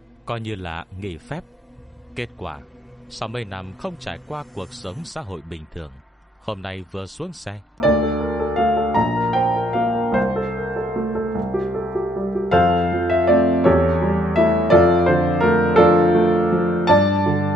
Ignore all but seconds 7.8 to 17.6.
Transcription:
7.83 D2 D5
8.03 A4
8.20 A#4
8.40 A4
8.56 A3 F5
8.77 A4
8.94 A#1 A#5
9.16 A#4
9.33 C5 G5
9.56 A#4
9.73 A#3 F5
9.95 A#4
10.12 C2 C5
10.36 A4
10.57 A#4
10.76 A4
10.96 A3
11.15 A4
11.35 C2
11.54 G4
11.75 A4
11.95 G4
12.16 G3
12.35 G4
12.51 F2 A4 C5 F5
12.92 F3
13.10 E5
13.27 A3 C4 D5
13.64 E2 G4 A4 C#5
14.02 G3
14.36 A3 E4 E5
14.70 F2 F4 A4 D5
15.06 D3 C5
15.41 A3 A#4
15.76 F3 D4 F4 A4
16.15 A3
16.52 F3
16.87 G2 D5 A5
17.26 D3

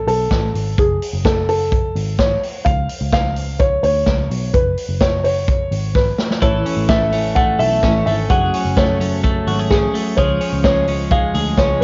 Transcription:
0.07 B1 A4, open hi-hat
0.31 A1, kick, snare, closed hi-hat
0.54 G#1, open hi-hat
0.78 F#1 G#4, kick, closed hi-hat
1.02 open hi-hat
1.13 F#1
1.25 A4, kick, snare, closed hi-hat
1.49 A4, open hi-hat
1.72 kick, closed hi-hat
1.95 G#1, open hi-hat
2.19 C#5, kick, snare, closed hi-hat
2.43 open hi-hat
2.65 C#2 F5, kick, closed hi-hat
2.89 open hi-hat
3.01 C#2
3.13 F5, kick, snare, closed hi-hat
3.36 open hi-hat
3.59 C#5, kick, closed hi-hat
3.83 D2 C#5, open hi-hat
4.06 C#2, kick, snare, closed hi-hat
4.30 B1, open hi-hat
4.54 F#1 B4, kick, closed hi-hat
4.77 open hi-hat
4.89 F#1
5.01 C#5, kick, snare, closed hi-hat
5.24 C#5, open hi-hat
5.48 kick, closed hi-hat
5.71 G#1, open hi-hat
5.95 B4, kick, snare
6.18 snare
6.30 snare
6.41 A1 A2 E3 A3 C#4 E4 A4 C#5, kick, closed hi-hat
6.54 A3 C#4 E4 A4
6.66 C#4, open hi-hat
6.77 A1
6.89 A3 E5, kick, snare, closed hi-hat
7.12 A3 C#4 E4 A4, open hi-hat
7.35 A3 F#5, kick, closed hi-hat
7.59 B1 A3 C#4 E4 A4 E5, open hi-hat
7.83 A1 A3 C#4 E4 A4, kick, snare, closed hi-hat
8.06 G#1 A3 C#4 E4 A4 E5, open hi-hat
8.30 F#1 F#3 A3 C#4 G#4 F#5, kick, closed hi-hat
8.42 A3 C#4 G#4
8.54 C#4, open hi-hat
8.65 F#1
8.77 A3 C#5, kick, snare, closed hi-hat
9.00 F#3 A3 C#4 G#4, open hi-hat
9.24 A3, kick, closed hi-hat
9.47 G#1 F#3 A3 C#4 F#4 G#4, open hi-hat
9.59 G#4
9.71 F#3 A3 C#4 G#4, kick, snare, closed hi-hat
9.94 F#3 A3 C#4 G#4, open hi-hat
10.17 C#2 C#3 F3 G#3 C#4 G#4 C#5, kick, closed hi-hat
10.29 G#3 C#4 G#4
10.41 C#4, open hi-hat
10.53 C#2
10.64 G#3 C#5, kick, snare, closed hi-hat
10.86 F3 G#3 C#4 G#4, open hi-hat
11.11 G#3 F5, kick, closed hi-hat
11.34 D2 F3 G#3 C#4 G#4, open hi-hat
11.57 C#2 F3 G#3 C#4 G#4 C#5, kick, snare, closed hi-hat
11.80 B4

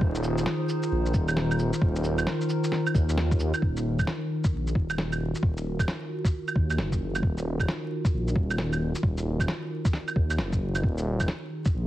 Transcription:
Already playing: D#3 D#4 F4 G#4 C5
0.01 D#1, kick
0.15 shaker
0.23 cabasa
0.38 shaker
0.46 snare
0.65 A#4, cabasa
0.83 shaker
0.92 A#1
1.06 shaker
1.14 D#1, kick, cabasa
1.28 claves, shaker
1.37 snare
1.51 claves, shaker
1.59 cabasa
1.73 shaker
1.82 D#1, kick
1.96 shaker
2.04 cabasa
2.18 claves, shaker
2.27 snare
2.41 shaker
2.49 cabasa
2.64 shaker
2.72 snare
2.86 claves, shaker
2.94 D#2, kick, cabasa
3.09 shaker
3.17 snare
3.31 kick, shaker
3.40 cabasa
3.54 claves, shaker
3.62 D#1, kick
3.77 shaker
3.99 kick, claves, shaker
4.07 snare
4.44 F#4, kick, shaker
4.52 A#1
4.67 shaker
4.75 D#1, kick
4.90 claves, shaker
4.98 snare
5.12 claves, shaker
5.35 shaker
5.43 D#1, kick
5.57 shaker
5.79 kick, claves, shaker
5.88 snare
6.25 kick, shaker
6.48 claves, shaker
6.55 D#2, kick
6.70 claves, shaker
6.78 F#1, snare
6.92 kick, shaker
7.15 claves, shaker
7.23 D#1, kick
7.38 shaker
7.60 kick, claves, shaker
7.68 snare
8.05 kick, shaker
8.14 A#1
8.28 shaker
8.36 D#1, kick
8.50 claves, shaker
8.58 snare
8.73 claves, shaker
8.95 shaker
9.03 D#1, kick
9.18 shaker
9.40 kick, claves, shaker
9.48 snare
9.85 kick, shaker
9.93 snare
10.08 claves, shaker
10.16 D#2, kick
10.30 claves, shaker
10.38 F#1, snare
10.53 kick, shaker
10.75 claves, shaker
10.83 D#1 D#3, kick
10.98 shaker
11.05 D#4
11.20 kick, claves, shaker
11.26 F4 G#4, snare
11.65 kick, shaker
11.74 A#1

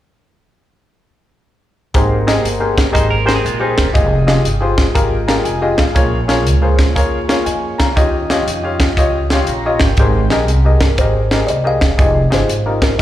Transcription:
1.94 G#1 G#2 A#3 G4 G#4 A#4 C5, kick, closed hi-hat
2.27 G4 G#4 A#4 D#5, snare, closed hi-hat
2.45 G1, closed hi-hat
2.60 G4 G#4 A#4 C5
2.78 kick, snare, closed hi-hat
2.92 G#1 D#4 G4 G#4 A#4 C5 D#5, kick, closed hi-hat
3.10 A#4
3.25 D#4 G4 G#4 A#4 C5, snare, closed hi-hat
3.35 C4 G#4
3.45 A#1 G#3 F4, closed hi-hat
3.60 G3 D#4 G4 G#4 A#4 C5
3.78 E1, kick, snare, closed hi-hat
3.93 F1 G3 F4 G4 G#4 D#5, kick, closed hi-hat
4.03 G#3
4.27 F4 G4 G#4 D#5, snare, closed hi-hat
4.45 G1, closed hi-hat
4.61 F4 G4 G#4 C5
4.78 kick, snare, closed hi-hat
4.94 G#1 F4 G4 G#4 A#4, kick, closed hi-hat
5.28 F4 G4 G#4 A#4, snare, closed hi-hat
5.45 F1 G#5, closed hi-hat
5.61 F4 G4 G#4 D#5
5.78 A1 F5, kick, snare, closed hi-hat
5.95 A#1 A#2 A#3 F4 G#4 A#4 C5 C#5, kick, closed hi-hat
6.01 C#5
6.28 F4 G#4 A#4 C#5, snare, closed hi-hat
6.46 C#2, closed hi-hat
6.62 F4 G#4 A#4 C5
6.79 kick, snare, closed hi-hat
6.95 D#2 F4 G#4 A#4 C#5, kick, closed hi-hat
7.28 F4 G#4 A#4 C#5, snare, closed hi-hat
7.45 F2 D#5 G#5, closed hi-hat
7.78 D2 F5 A#5, kick, snare, closed hi-hat
7.95 D#2 D#3 C#4 F4 G4 C#5 D#5, kick, closed hi-hat
8.30 F4 G4 C#5 D#5, snare, closed hi-hat
8.47 F2, closed hi-hat
8.63 F4 G4 C#5 F5
8.80 kick, snare, closed hi-hat
8.97 C#2 F4 G4 C#5 D#5, kick, closed hi-hat
9.30 F4 G4 C#5 D#5 F5 C6, snare, closed hi-hat
9.47 A#1 C#5 A#5, closed hi-hat
9.66 F4 G4 C#5 D#5
9.80 G1 A#4 G5, kick, snare, closed hi-hat
9.97 G#1 G#2 G4 G#4 A#4 C5, kick, closed hi-hat
10.30 A#1 G4 G#4 A#4 D#5, snare, closed hi-hat
10.48 C2, closed hi-hat
10.65 G4 G#4 A#4 D#5
10.80 A#4, kick, snare, closed hi-hat
10.98 G#1 G4 G#4 A#4 C5 D#5, kick, closed hi-hat
11.31 G4 G#4 A#4 D#5, snare, closed hi-hat
11.47 C2 D5 D#5, closed hi-hat
11.64 G4 G#4 A#4 D#5 F5
11.81 E1, kick, snare, closed hi-hat
11.98 F1 D#4 F4 G4 G#4 D#5, kick, closed hi-hat
12.30 G1 D#4 F4 G4 G#4 C5, snare, closed hi-hat
12.49 G#1, closed hi-hat
12.66 D#4 F4 G4 A#4
12.82 A#4, kick, snare, closed hi-hat
12.95 D#4 F4 G4 A#4

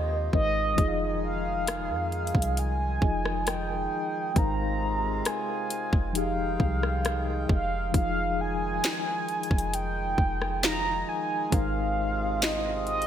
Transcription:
Already playing: D#2 C3 G#3 D#4 F4 G4 A#4 C5 D#5
0.33 G#1 G#3 D#4 A#4 C5 D#5, kick
0.76 F1 D#3 F3 G#3 D#4 F4 G#4, kick, closed hi-hat
0.80 G#4 D#5
0.88 F5
1.24 F5
1.67 cross-stick, closed hi-hat
1.90 F2
2.12 closed hi-hat
2.27 closed hi-hat
2.35 C2, kick
2.42 closed hi-hat
2.57 G#5, closed hi-hat
3.01 F1 F3 D#4 F4 G#4 D#5, kick
3.26 cross-stick
3.47 G5, cross-stick, closed hi-hat
4.34 G#1 C3 G#3 D#4 A#4 A#5, kick, closed hi-hat
4.38 C5 F5
5.25 G#5, cross-stick, closed hi-hat
5.70 closed hi-hat
5.93 F1, kick
6.13 D#3 F3 G#3 D#4 G4 G5, closed hi-hat
6.17 G#4 F5
6.60 C2, kick
6.83 cross-stick
7.05 cross-stick, closed hi-hat
7.49 F1 F5, kick
7.92 F1 D#3 F3 G#3 D#4 F4 G#4 F5, kick, closed hi-hat
7.96 G#4 F5
8.41 G#5
8.84 snare, closed hi-hat
9.29 closed hi-hat
9.43 closed hi-hat
9.51 F1, kick
9.58 closed hi-hat
9.74 G5, closed hi-hat
10.18 F1, kick
10.42 cross-stick
10.62 F3 D#4 F4 G#4 F5 A#5, snare, closed hi-hat
11.09 G#5
11.50 G#1 C3 G#3 D#4 F4 A#4 F5, kick, closed hi-hat
11.54 C5 F5
12.42 D#5, snare, closed hi-hat
12.87 D#5, closed hi-hat
13.02 closed hi-hat

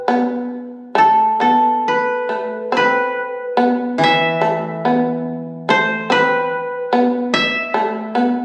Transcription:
Already playing: B4
0.08 B3
0.95 A3 A4
1.40 B3 A4
1.88 B4
2.29 A3
2.72 C4
2.77 B4
3.57 B3
3.98 E3
4.04 E5
4.41 A3
4.85 B3
5.69 A3 C5
6.10 C4 B4
6.93 B3
7.34 E5
7.74 A3
8.15 B3

